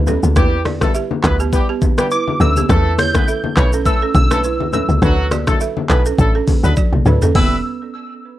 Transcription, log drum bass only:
0.00 0.17 D2 loud
0.23 0.38 D2 loud
0.36 0.82 E2 loud
1.24 1.60 D2 medium
2.40 2.63 D2 loud
2.69 3.16 E2 loud
3.57 4.03 B1 medium
4.15 4.61 B1 loud
4.60 4.83 C#2 medium
4.89 4.99 C#2 loud
5.02 5.48 D2 loud
5.90 6.13 B1 medium
6.19 6.42 A1 loud
6.64 6.74 D2 medium
6.93 7.03 B1 medium
7.06 7.19 D2 loud
7.35 7.62 E1 loud

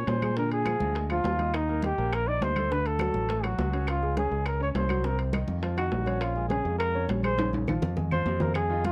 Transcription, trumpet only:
0.00 0.10 C#5 medium
0.09 0.37 C5 medium
0.38 0.51 A#4 medium
0.53 1.07 G#4 medium
1.12 1.57 F4 medium
1.55 1.84 D#4 medium
1.85 2.15 G4 medium
2.14 2.29 A#4 medium
2.28 2.44 D5 medium
2.43 2.73 C5 medium
2.72 2.88 B4 medium
2.87 3.46 A4 medium
3.44 3.88 F#4 medium
3.89 4.16 F4 medium
4.18 4.45 G#4 medium
4.47 4.60 A#4 medium
4.63 4.69 C#5 medium
4.77 5.08 C5 medium
5.06 5.20 A#4 medium
5.78 6.23 F#4 medium
6.22 6.49 F4 medium
6.50 6.77 G#4 medium
6.79 7.06 A#4 medium
7.24 7.51 C5 loud
8.12 8.44 C5 medium
8.42 8.55 A#4 medium
8.56 8.82 G#4 medium
8.86 8.92 F4 medium

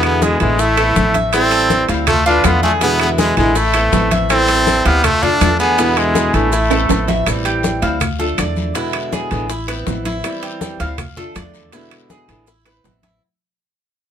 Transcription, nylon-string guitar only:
0.00 0.39 B2 medium
0.00 0.40 D3 medium
0.00 0.40 G#3 medium
0.00 0.40 B3 medium
0.00 0.39 E4 medium
0.40 0.58 D3 medium
0.40 0.59 G#3 medium
0.40 0.59 B3 medium
0.40 0.58 E4 medium
0.59 muted nylon-string guitar stroke medium
0.77 0.96 B3 medium
0.77 0.95 C4 medium
0.77 0.95 E4 medium
0.96 1.32 E3 medium
0.96 1.33 B3 medium
0.96 1.33 C4 medium
0.96 1.33 E4 medium
1.33 1.88 E3 medium
1.33 1.88 G3 medium
1.33 1.88 C4 medium
1.33 1.87 E4 medium
1.89 2.07 G3 medium
1.89 2.07 C4 medium
1.89 2.06 E4 medium
2.08 muted nylon-string guitar stroke medium
2.26 2.44 A3 medium
2.26 2.44 D4 medium
2.26 2.44 F4 medium
2.45 2.81 D3 medium
2.45 2.81 A3 medium
2.45 2.82 D4 medium
2.45 2.82 F4 medium
2.81 3.36 B2 medium
2.81 3.37 D3 medium
2.81 3.37 G#3 medium
2.81 3.36 B3 medium
2.81 3.36 E4 medium
3.37 3.56 D3 medium
3.37 3.55 G#3 medium
3.37 3.55 B3 medium
3.37 3.55 E4 medium
3.56 muted nylon-string guitar stroke medium
3.74 3.92 B3 medium
3.74 3.93 C4 medium
3.74 3.92 E4 medium
3.93 4.29 E3 medium
3.93 4.30 B3 medium
3.93 4.30 C4 medium
3.93 4.30 E4 medium
4.30 4.85 E3 medium
4.30 4.85 G3 medium
4.30 4.85 C4 medium
4.30 4.84 E4 medium
4.85 5.04 G3 medium
4.85 5.03 C4 medium
4.85 5.03 E4 medium
5.04 muted nylon-string guitar stroke medium
5.22 5.40 A3 medium
5.22 5.41 D4 medium
5.22 5.40 F4 medium
5.41 5.77 D3 medium
5.41 5.78 A3 medium
5.41 5.78 D4 medium
5.41 5.78 F4 medium
5.78 6.33 B2 medium
5.78 6.33 D3 medium
5.78 6.33 G#3 medium
5.78 6.33 B3 medium
5.78 6.32 E4 medium
6.33 6.52 D3 medium
6.33 6.52 G#3 medium
6.33 6.51 B3 medium
6.33 6.51 E4 medium
6.52 muted nylon-string guitar stroke medium
6.70 6.89 B3 medium
6.70 6.88 C4 medium
6.70 6.89 E4 medium
6.89 7.25 E3 medium
6.89 7.26 B3 medium
6.89 7.26 C4 medium
6.89 7.26 E4 medium
7.26 7.82 E3 medium
7.26 7.82 G3 medium
7.26 7.82 C4 medium
7.26 7.81 E4 medium
7.82 8.01 G3 medium
7.82 8.01 C4 medium
7.82 8.00 E4 medium
8.01 muted nylon-string guitar stroke medium
8.19 8.38 A3 medium
8.19 8.38 D4 medium
8.19 8.37 F4 medium
8.38 8.74 D3 medium
8.38 8.75 A3 medium
8.38 8.75 D4 medium
8.38 8.75 F4 medium
8.75 9.30 B2 medium
8.75 9.30 D3 medium
8.75 9.31 G#3 medium
8.75 9.30 B3 medium
8.75 9.30 E4 medium
9.31 9.49 D3 medium
9.31 9.49 G#3 medium
9.31 9.49 B3 medium
9.31 9.49 E4 medium
9.49 muted nylon-string guitar stroke medium
9.68 9.86 B3 medium
9.68 9.86 C4 medium
9.68 9.86 E4 medium
9.87 10.23 E3 medium
9.87 10.24 B3 medium
9.87 10.23 C4 medium
9.87 10.24 E4 medium
10.24 10.79 E3 medium
10.24 10.79 G3 medium
10.24 10.80 C4 medium
10.24 10.79 E4 medium
10.80 10.99 G3 medium
10.80 10.98 C4 medium
10.80 10.98 E4 medium
10.99 muted nylon-string guitar stroke medium
11.17 11.35 A3 medium
11.17 11.35 D4 medium
11.17 11.35 F4 medium
11.36 11.71 D3 medium
11.36 11.73 A3 medium
11.36 11.73 D4 medium
11.36 11.73 F4 medium
11.72 12.28 B2 medium
11.72 12.28 D3 medium
11.72 12.28 G#3 medium
11.72 12.28 B3 medium
11.72 12.27 E4 medium
12.28 12.47 D3 medium
12.28 12.47 G#3 medium
12.28 12.47 B3 medium
12.28 12.46 E4 medium
12.47 muted nylon-string guitar stroke medium
12.65 12.84 B3 medium
12.65 12.83 C4 medium
12.65 12.84 E4 medium
12.84 13.21 E3 medium
12.84 13.21 B3 medium
12.84 13.21 C4 medium
12.84 13.22 E4 medium

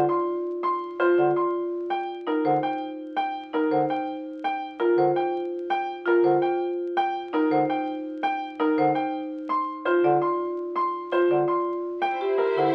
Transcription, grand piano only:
0.09 0.33 C6 medium
0.63 0.87 C6 medium
1.00 1.23 C5 medium
1.36 1.60 C6 medium
1.90 2.14 G5 medium
2.27 2.50 A#4 medium
2.63 2.86 G5 medium
3.17 3.40 G5 medium
3.54 3.77 A#4 medium
3.90 4.13 G5 medium
4.44 4.67 G5 medium
4.80 5.03 A#4 medium
5.16 5.39 G5 medium
5.70 5.94 G5 medium
6.07 6.30 A#4 medium
6.42 6.66 G5 medium
6.97 7.20 G5 medium
7.33 7.56 A#4 medium
7.70 7.93 G5 medium
8.23 8.47 G5 medium
8.60 8.83 A#4 medium
8.95 9.19 G5 medium
9.49 9.73 C6 medium
9.85 10.09 C5 medium
10.21 10.45 C6 medium
10.76 10.99 C6 medium
11.12 11.36 C5 medium
11.48 11.72 C6 medium
12.02 12.26 G5 medium
12.38 12.62 A#4 medium

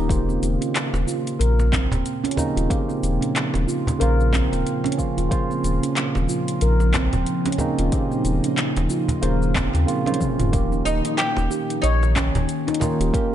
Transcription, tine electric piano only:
0.00 0.12 D#3 medium
0.00 0.09 A#3 medium
0.00 0.12 C#4 medium
0.00 0.12 G4 loud
0.08 2.34 C#3 medium
0.08 2.34 A#3 medium
0.08 2.36 F4 medium
0.08 2.35 C5 medium
2.37 2.66 C#3 medium
2.37 2.67 A#3 medium
2.37 2.67 C4 medium
2.37 2.67 D#4 loud
2.69 2.85 C#3 medium
2.69 2.85 A#3 medium
2.69 2.86 C4 medium
2.69 2.86 G4 medium
3.98 4.94 C#3 medium
3.98 4.95 A#3 medium
3.98 4.96 F4 loud
3.98 4.95 C5 medium
4.97 5.27 C#3 medium
4.97 5.28 A#3 medium
4.97 5.28 C4 medium
4.97 5.28 F4 medium
5.29 7.55 C#3 medium
5.29 7.56 A#3 medium
5.29 7.57 F4 medium
5.29 7.56 C5 medium
7.58 7.88 C#3 medium
7.58 7.89 A#3 medium
7.58 7.89 C4 medium
7.58 7.89 D#4 loud
7.91 8.07 C#3 medium
7.91 8.07 A#3 medium
7.91 8.08 C4 medium
7.91 8.08 G4 medium
9.21 9.84 C#3 medium
9.21 9.85 A#3 medium
9.21 9.85 F4 loud
9.21 9.85 C5 medium
9.86 10.01 C#3 medium
9.86 10.02 A#3 medium
9.86 10.02 C4 medium
9.86 10.02 F4 medium
10.05 10.49 C#3 medium
10.05 10.49 A#3 medium
10.05 10.50 F4 medium
10.05 10.50 C5 medium
10.51 12.77 D#3 medium
10.51 12.78 A#3 medium
10.51 12.78 C#4 medium
10.51 12.79 G4 medium
12.80 13.10 D#3 loud
12.80 13.10 A#3 medium
12.80 13.11 C#4 medium
12.80 13.11 F4 loud
13.12 13.28 D#3 medium
13.12 13.29 A#3 medium
13.12 13.29 C#4 medium
13.12 13.29 A#4 medium

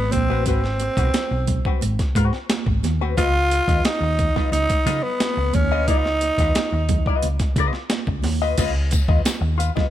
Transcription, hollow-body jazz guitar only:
0.30 0.45 C4 medium
0.30 0.45 F#4 medium
0.30 0.45 B4 medium
0.47 0.61 C4 medium
0.47 0.62 F#4 medium
0.47 0.62 B4 medium
0.64 muted hollow-body jazz guitar stroke soft
0.82 muted hollow-body jazz guitar stroke soft
0.97 1.10 C4 medium
0.97 1.09 F#4 medium
0.97 1.09 B4 medium
1.32 muted hollow-body jazz guitar stroke soft
1.66 1.81 C4 medium
1.66 1.81 F#4 medium
1.66 1.80 B4 medium
1.99 muted hollow-body jazz guitar stroke soft
2.16 2.36 C4 medium
2.16 2.33 F#4 medium
2.16 2.33 B4 loud
2.34 muted hollow-body jazz guitar stroke soft
2.50 muted hollow-body jazz guitar stroke soft
2.67 muted hollow-body jazz guitar stroke soft
3.01 3.16 C4 medium
3.01 3.16 F#4 medium
3.01 3.15 B4 medium
3.17 3.32 F4 medium
3.17 3.32 B4 medium
3.17 3.32 D#5 medium
3.35 muted hollow-body jazz guitar stroke medium
3.52 muted hollow-body jazz guitar stroke soft
3.68 3.80 F4 soft
3.68 3.80 B4 medium
3.68 3.80 D#5 medium
3.87 muted hollow-body jazz guitar stroke soft
4.04 muted hollow-body jazz guitar stroke medium
4.36 4.51 F4 medium
4.36 4.51 B4 medium
4.36 4.51 D#5 medium
4.70 muted hollow-body jazz guitar stroke soft
4.87 5.01 F4 medium
4.87 5.01 B4 medium
4.87 5.02 D#5 medium
5.04 muted hollow-body jazz guitar stroke soft
5.21 muted hollow-body jazz guitar stroke soft
5.38 muted hollow-body jazz guitar stroke soft
5.72 5.87 F4 medium
5.72 5.86 B4 medium
5.72 5.86 D#5 medium
5.88 6.08 F4 medium
5.88 6.06 B4 loud
5.88 6.05 D#5 medium
6.06 muted hollow-body jazz guitar stroke soft
6.23 muted hollow-body jazz guitar stroke soft
6.40 6.52 F4 medium
6.40 6.51 B4 medium
6.40 6.51 D#5 medium
6.57 muted hollow-body jazz guitar stroke soft
6.74 muted hollow-body jazz guitar stroke soft
7.07 7.28 F4 medium
7.07 7.27 B4 medium
7.07 7.27 D#5 medium
7.42 muted hollow-body jazz guitar stroke soft
7.58 7.77 F4 medium
7.58 7.74 B4 loud
7.58 7.74 D#5 loud
7.75 muted hollow-body jazz guitar stroke soft
7.92 muted hollow-body jazz guitar stroke soft
8.08 muted hollow-body jazz guitar stroke soft
8.42 8.57 F4 medium
8.42 8.56 B4 medium
8.42 8.56 D#5 medium
8.58 8.73 F4 medium
8.58 8.73 B4 medium
8.58 8.73 D#5 medium
8.92 muted hollow-body jazz guitar stroke soft
9.09 9.21 F4 medium
9.09 9.21 B4 medium
9.09 9.20 D#5 medium
9.42 muted hollow-body jazz guitar stroke soft
9.58 9.70 F4 medium
9.58 9.70 B4 medium
9.58 9.71 F5 medium
9.75 9.88 F4 soft
9.75 9.88 B4 medium
9.75 9.87 D#5 medium

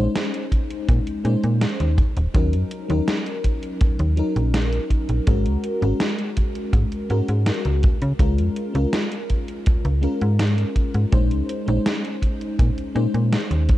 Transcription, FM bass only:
0.89 1.00 A#2 medium
1.25 1.36 A#2 medium
1.44 1.66 A#2 medium
1.80 2.02 D#2 medium
2.17 2.28 D#1 medium
2.35 2.55 D#2 loud
2.54 2.64 F#2 medium
2.90 3.01 D#2 loud
4.00 4.22 D#2 medium
4.36 4.79 A#1 medium
5.09 5.20 A#1 medium
5.28 5.47 G#1 loud
5.46 5.57 C#2 medium
5.82 5.93 G#1 loud
6.73 6.85 G#2 medium
7.10 7.22 G#2 medium
7.29 7.51 G#2 medium
7.65 7.88 C#2 medium
8.02 8.13 C#3 medium
8.19 8.40 C#2 medium
8.39 8.50 F2 medium
8.75 8.86 C#2 loud
9.85 10.07 C#2 medium
10.22 10.65 G#2 medium
10.95 11.06 G#2 medium
11.13 11.33 A#1 loud
11.32 11.42 C#2 medium
11.68 11.79 A#1 loud
12.59 12.70 A#2 medium
12.95 13.07 A#2 medium
13.14 13.36 A#2 medium
13.51 13.73 D#2 medium

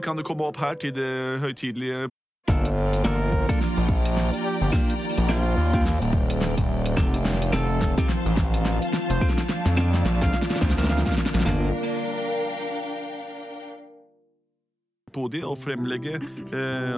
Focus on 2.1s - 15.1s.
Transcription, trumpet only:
3.05 3.49 A#4 medium
4.45 4.55 G4 medium
4.61 4.69 G4 medium
5.30 5.85 F4 loud
7.53 7.98 A4 medium
9.09 9.27 C5 medium
10.22 10.40 F5 medium
10.89 11.00 F5 medium
11.06 11.14 F5 medium

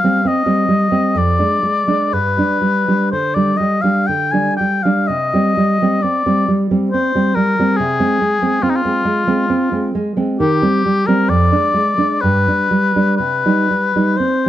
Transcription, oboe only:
0.00 0.29 F5 medium
0.28 1.19 D#5 medium
1.17 2.15 D5 medium
2.13 3.11 B4 medium
3.12 3.36 C5 soft
3.35 3.58 D5 soft
3.57 3.83 D#5 soft
3.82 4.08 F5 soft
4.06 4.33 G5 medium
4.32 4.56 G#5 soft
4.56 4.84 G5 soft
4.83 5.09 F5 soft
5.07 6.03 D#5 medium
6.02 6.64 D5 soft
6.91 7.36 C5 soft
7.35 7.78 A#4 soft
7.76 8.64 G#4 medium
8.62 8.71 F4 soft
8.70 8.77 D#4 soft
8.76 9.94 F4 medium
10.39 11.08 G4 medium
11.07 11.31 A#4 medium
11.29 12.23 D5 medium
12.21 13.16 B4 medium
13.17 14.18 B4 medium
14.17 14.49 C5 soft

